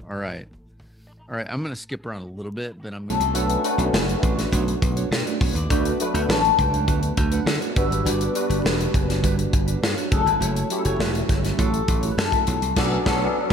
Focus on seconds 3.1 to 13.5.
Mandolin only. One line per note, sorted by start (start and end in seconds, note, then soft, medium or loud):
3.10 3.33 A4 medium
3.36 3.90 A4 medium
5.43 5.55 C#5 medium
5.57 6.17 D5 medium
6.15 6.20 F#5 medium
6.31 6.60 A5 medium
6.60 7.33 G5 loud
7.33 7.76 F#5 medium
7.76 8.04 E5 medium
8.07 9.79 D5 medium
10.12 10.26 A4 medium
10.27 10.82 B4 medium
10.85 11.55 C#5 medium
11.59 12.13 A4 medium
12.11 12.18 B4 medium
12.18 12.79 A4 medium
12.78 13.52 D5 medium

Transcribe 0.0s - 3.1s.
All right. All right. I'm going to skip around a little bit, but I'm Mm-hmm.